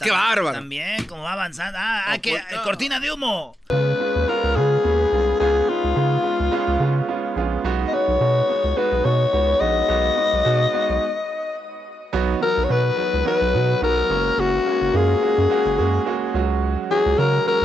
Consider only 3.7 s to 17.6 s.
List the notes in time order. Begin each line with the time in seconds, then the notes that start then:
Already playing: B3 C#4 F4 B4
3.70 C#3 G#3 B3 C#4 F4
4.00 G#3 B3 C#4 F4
4.16 D#2
4.27 G#3 B3 C#4 F4 A#4
4.44 C#2
4.55 C#3 G#3 B3 C#4 F4 G#4
4.83 D#2 G#3 B3 C#4 G#4
5.12 C2 G#3 B3 C#4 F4
5.40 C#2 G#3 B3 C#4 F4 G#4
5.68 G#3 B3 C#4 D#4 F4
5.84 C#2
5.95 C#3 G#3 B3 C#4 F4
6.23 G#3 B3 C#4 F4
6.40 C#2
6.51 G#3 B3 C#4 F4
6.68 C#2
6.80 C#3 G#3 B3 C#4 F4
7.08 G#3 B3 C#4 F4
7.36 A#1 G#3 B3 C#4 F4
7.64 B1 G#3 B3 D#4 F#4
7.88 D#5
7.92 G#3 B3 D#4 F#4 C#5
8.08 B1
8.21 B2 G#3 B3 D#4 F#4
8.49 G#3 B3 D#4 F#4
8.64 C#2
8.77 G#3 B3 D#4 F#4 B4
8.92 B1
9.04 B2 G#3 B3 D#4 F#4 C#5
9.32 C#2 G#3 B3 D#4 F#4
9.60 A#1 G#3 B3 D#4 F#4 D#5
9.88 B1 G#3 B3 D#4 F#4
10.17 G#3 B3 D#4 F#4
10.33 B1
10.44 B2 G#3 B3 D#4 F#4
10.73 G#3 B3 D#4 F#4
10.89 B1
12.13 B1 F#3 B3 D#4 F#4
12.41 F#3 B3 D#4 F#4 A#4
12.58 B1
12.64 C#5
12.69 B2 F#3 B3 D#4 F#4 B4
12.97 F#3 B3 D#4 F#4
13.14 C#2
13.25 F#3 B3 D#4 F#4 B4
13.41 B1
13.54 B2 F#3 B3 D#4 F#4
13.81 B1 F#3 B3 D#4 F#4 A#4
14.10 F#1 G#3 A#3 C#4 F#4
14.38 F#1 F#4
14.66 G#3 A#3 C#4 F#4
14.81 F#1
14.93 F#2 G#3 A#3 C#4 F4 G#4
15.22 G#3 A#3 C#4 F#4
15.38 F#2
15.50 G#3 A#3 C#4 F#4
15.66 F#1
15.78 F#2 G#3 A#3 C#4 F#4
16.06 G#3 A#3 C#4 F#4
16.34 C#2 F#3 G#3 C#4 F#4
16.91 F#3 G#3 C#4 F#4 G#4
17.06 C#2
17.18 C#3 F#3 G#3 C#4 F#4 A#4
17.46 F#3 G#3 C#4 F#4 A#4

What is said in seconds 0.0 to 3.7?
¡Qué bárbaro! También, como va avanzando. Ah, ah, que, pues, eh, no. cortina de humo.